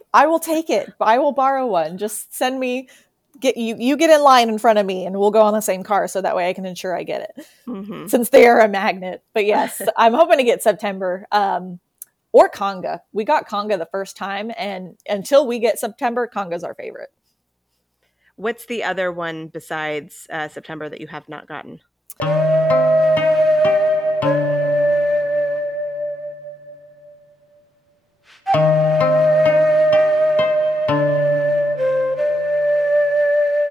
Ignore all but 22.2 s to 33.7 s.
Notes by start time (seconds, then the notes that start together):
22.21 D#3 D#5
22.70 C4
23.17 D#4
23.65 G4
24.22 D3 D5
28.47 G5
28.54 D#3 D#5
29.00 C4
29.45 D#4
29.93 G4
30.39 C5
30.88 D3 D5
31.78 C5
32.17 D5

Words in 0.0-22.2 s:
I will take it. I will borrow one. Just send me. Get you. You get in line in front of me, and we'll go on the same car, so that way I can ensure I get it. Mm-hmm. Since they are a magnet, but yes, I'm hoping to get September. Um, or Conga. We got Conga the first time, and until we get September, Conga's our favorite. What's the other one besides uh, September that you have not gotten?